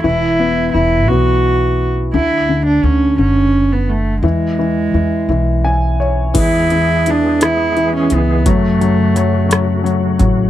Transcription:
<<
  \new Staff \with { instrumentName = "Cello" } { \time 6/8 \key e \mixolydian \tempo 4. = 57 e'4 e'8 fis'4 r8 | e'8. d'16 cis'8 cis'8. b16 a8 | gis2 r4 | e'4 d'8 e'8. cis'16 b8 |
a2 r4 | }
  \new Staff \with { instrumentName = "Tonewheel organ" } { \clef bass \time 6/8 \key e \mixolydian r2. | r2. | r2. | <e gis b gis'>2. |
<cis fis a fis'>2. | }
  \new Staff \with { instrumentName = "Upright piano" } { \time 6/8 \key e \mixolydian r2. | r2. | r2 gis''8 cis''8 | r2. |
r2. | }
  \new Staff \with { instrumentName = "Upright piano" } { \clef bass \time 6/8 \key e \mixolydian e8 b8 e8 b4. | d8 d8 d8 d4. | e8 e8 e8 e4. | e8 e8 e8 e8 e8 e8 |
fis8 fis8 fis8 fis8 fis8 fis8 | }
  \new Staff \with { instrumentName = "Upright bass" } { \clef bass \time 6/8 \key e \mixolydian e,,4 e,,8 b,,4. | d,4 d,8 fis,,4. | e,4 e,8 b,,4. | e,2~ e,8 cis,8 |
fis,2~ fis,8 a,,8 | }
  \new DrumStaff \with { instrumentName = "Drums" } \drummode { \time 6/8 r4. r4. | r4. r4. | r4. r4. | <cymc hh bd>8 hh8 hh8 <hh ss>8 hh8 hh8 |
<hh bd>8 hh8 <hh ss>8 <hh ss>8 hh8 <hh bd>8 | }
>>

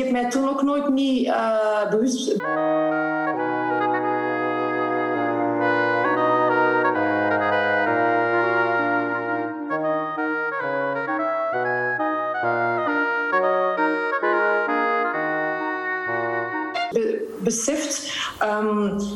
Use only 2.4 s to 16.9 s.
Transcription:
<<
  \new Staff \with { instrumentName = "Flute" } { \time 4/4 \key ees \minor \tempo 4 = 132 ges''2 aes''2 | f''1 | ais''2 f''2~ | f''2.~ f''8 r8 |
r4 ges''4 r4 g''4 | r4 aes''4 r4 bes''4 | r4 bes''4 ces'''4 bes''4 | r4 bes''4 r4 bes''4 | }
  \new Staff \with { instrumentName = "Violin section" } { \time 4/4 \key ees \minor r1 | r1 | r1 | r1 |
r1 | r1 | r1 | r2. r8 f''8 | }
  \new Staff \with { instrumentName = "Oboe" } { \time 4/4 \key ees \minor des''16 ees''8. bes'8. des''16 ces''8. bes'16 aes'16 ges'16 aes'8~ | aes'2~ aes'8 r8 ces''4 | des''16 dis''8. ais'8. des''16 ces''8. bes'16 aes'16 ces''8. | bes'2.~ bes'8 r8 |
des''16 ees''8. bes'8. des''16 ces''8. bes'16 des''16 fes''8. | ges''16 aes''8. ees''8. ges''16 f''8. ees''16 bes'4 | des''16 ees''8. bes'8. des''16 ces''16 bes'8. aes'8. f'16 | ges'2.~ ges'8 r8 | }
  \new Staff \with { instrumentName = "Clarinet" } { \time 4/4 \key ees \minor ees'1~ | ees'2 d'2 | dis'1~ | dis'4 f'16 ges'8. d'8. f'16 ees'8. d'16 |
r4 ees'4 r4 ees'4 | r4 ees'4 r4 d'4 | r4 ees'4 f'4 d'4 | r4 ees'4 r4 ees'4 | }
  \new Staff \with { instrumentName = "Bassoon" } { \clef bass \time 4/4 \key ees \minor ees2 ces2~ | ces2 bes,2 | b,2 aes,2 | bes,2.~ bes,8 r8 |
ees4 r4 des4 r4 | ces4 r4 bes,4 r4 | ges4 r4 aes4 bes4 | ees4 r4 bes,4 r4 | }
>>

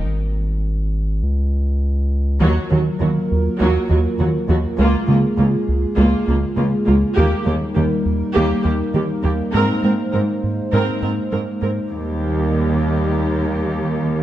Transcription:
<<
  \new Staff \with { instrumentName = "Viola section" } { \time 4/4 \key des \major \tempo 4 = 101 r1 | <ges ges'>8 <ges ges'>8 <ges ges'>8 r8 <ges ges'>8 <ges ges'>8 <ges ges'>8 <ges ges'>8 | <bes f'>8 <bes f'>8 <bes f'>8 r8 <bes f'>8 <bes f'>8 <bes f'>8 <bes f'>8 | <bes g'>8 <bes g'>8 <bes g'>8 r8 <bes g'>8 <bes g'>8 <bes g'>8 <bes g'>8 |
<c' bes'>8 <c' bes'>8 <c' bes'>8 r8 <c' bes'>8 <c' bes'>8 <c' bes'>8 <c' bes'>8 | <bes g'>1 | }
  \new Staff \with { instrumentName = "Analog synth pad" } { \time 4/4 \key des \major << { r1 | <ges bes'>1 | <aes aes'>1 | <g bes'>1 |
<aes c''>1 | <g bes'>1 | } \\ { r1 | <bes f'>1~ | <bes f'>1 | <bes ees'>1~ |
<bes ees'>1 | <bes ees'>1 | } >> }
  \new Staff \with { instrumentName = "Analog synth bass" } { \clef bass \time 4/4 \key des \major r1 | ees,8 ees8 ees8 ees,8 ees,8 ees,8 ees8 ees,8 | des,8 des8 des8 des,8 des,8 des,8 des8 des,8 | ees,8 ees8 ees8 ees,8 ees,8 ees,8 ees8 ees,8 |
aes,8 aes8 aes8 aes,8 aes,8 aes,8 aes8 aes,8 | r1 | }
  \new Staff \with { instrumentName = "Cello section" } { \clef bass \time 4/4 \key des \major r1 | ees,8 ees,8 ees,8 r8 ees,8 ees,8 ees,8 ees,8 | des,8 des,8 des,8 r8 des,8 des,8 des,8 des,8 | ees,8 ees,8 ees,8 r8 ees,8 ees,8 ees,8 ees,8 |
aes,8 aes,8 aes,8 r8 aes,8 aes,8 aes,8 aes,8 | ees,1 | }
  \new Staff \with { instrumentName = "Sub bass" } { \clef bass \time 4/4 \key des \major aes,,2 des,2 | r1 | r1 | r1 |
r1 | r1 | }
>>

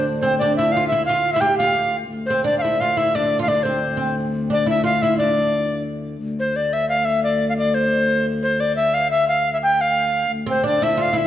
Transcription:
<<
  \new Staff \with { instrumentName = "Recorder" } { \time 6/8 \key d \minor \tempo 4. = 117 r8 c''8 d''8 e''8 f''8 e''8 | f''8. e''16 g''8 f''4. | r8 c''8 d''16. f''32 e''8 f''8 e''8 | d''8. f''16 d''8 c''4. |
r4 d''8 e''8 f''8 e''8 | d''2 r4 | r8 c''8 d''8 e''8 f''8 e''8 | d''8. f''16 d''8 c''4. |
r8 c''8 d''8 e''8 f''8 e''8 | f''8. e''16 g''8 f''4. | r8 c''8 d''8 e''8 f''8 e''8 | }
  \new Staff \with { instrumentName = "Oud" } { \time 6/8 \key d \minor r8 c'8 d'8 e'8 f'8 e'8 | f'8. e'16 g'8 f'4. | r8 c'8 d'8 e'8 f'8 e'8 | d'8. f'16 d'8 c'4 c'8 |
r4 d'8 e'8 f'8 e'8 | d'2 r4 | r2. | r2. |
r2. | r2. | r8 c'8 d'8 e'8 f'8 e'8 | }
  \new Staff \with { instrumentName = "Viola da gamba" } { \clef bass \time 6/8 \key d \minor d,2.~ | d,2. | d,2.~ | d,2.~ |
d,2.~ | d,2. | d,2.~ | d,2.~ |
d,2.~ | d,2. | d,2. | }
>>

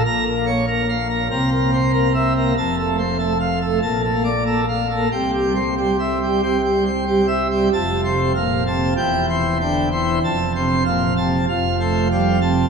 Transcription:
<<
  \new Staff \with { instrumentName = "Pipe organ" } { \time 4/4 \key f \major \tempo 4 = 95 \tuplet 3/2 { r8 bes'8 des''8 bes'8 f''8 bes'8 r8 bes'8 c''8 bes'8 e''8 bes'8 } | \tuplet 3/2 { r8 a'8 c''8 a'8 f''8 a'8 r8 a'8 d''8 a'8 f''8 a'8 } | \tuplet 3/2 { r8 g'8 c''8 g'8 e''8 g'8 g''8 g'8 c''8 g'8 e''8 g'8 } | r8 c''8 f''8 a''8 r8 c''8 g''8 c''8 |
r8 c''8 f''8 a''8 f''8 c''8 f''8 a''8 | }
  \new Staff \with { instrumentName = "Pipe organ" } { \clef bass \time 4/4 \key f \major << { <bes, bes''>8 bes16 r16 bes16 r8 bes16 <c bes''>8 bes16 r16 bes16 r8 bes16 | <f, a''>8 a16 r16 a16 r8 a16 <bes, a''>8 bes16 r16 bes16 r8 bes16 | <c g''>8 g16 r16 g16 r8 g16 c'16 r16 g16 r16 g16 r8 g16 | <f, a''>8 c8 bes,8 c8 <e, g''>8 e8 d8 e8 |
<f, a''>8 c8 bes,8 c8 f,8 a8 g8 c8 | } \\ { bes,,2 c,2 | f,,2 bes,,2 | c,1 | f,,2 e,,2 |
f,,2 f,,2 | } >> }
>>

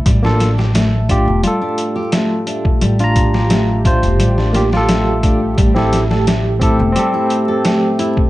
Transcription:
<<
  \new Staff \with { instrumentName = "Tine electric piano" } { \time 4/4 \key g \dorian \tempo 4 = 87 r16 <bes f' a'>8 r8. <f' g'>8 <f' a'>2~ | <f' a'>16 <f' bes''>4~ <f' bes''>16 <f' c''>4 <bes f' g'>16 <f' a'>4~ <f' a'>16 | r16 <c' g' a'>8 r8. <c' g' a'>8 <c' g' a'>2 | }
  \new Staff \with { instrumentName = "Analog synth pad" } { \time 4/4 \key g \dorian <a g'>1~ | <a g'>1~ | <a g'>1 | }
  \new Staff \with { instrumentName = "Nylon-string guitar" } { \time 4/4 \key g \dorian g16 d'8 g'16 a8 d'16 r16 g16 d'8 g'16 a8 d'16 r16 | g16 d'8 g'16 a8 d'16 r16 g16 d'8 g'16 a8 d'16 r16 | g16 e'8 a'16 a8 e'16 r16 g16 e'8 a'16 a8 e'16 r16 | }
  \new Staff \with { instrumentName = "Upright bass" } { \clef bass \time 4/4 \key g \dorian a,,4.~ a,,16 e,,16 r2 | a,,4.~ a,,16 e,,16 a,,2 | a,,4.~ a,,16 e,,16 r2 | }
  \new DrumStaff \with { instrumentName = "Drums" } \drummode { \time 4/4 <hh bd>16 sn16 <hh sn>16 sn16 <hh sn>8 <hh bd>8 hh8 hh8 <hh sn>8 hh16 bd16 | hh16 hh16 <hh bd>16 sn16 <hh sn>8 <hh bd>16 hh16 hh16 sn16 <hh sn>16 sn16 <hh sn>8 <hh bd>8 | <hh bd>16 sn16 <hh sn>16 sn16 <hh sn>8 <hh bd>8 hh8 hh8 <hh sn>8 hh16 bd16 | }
>>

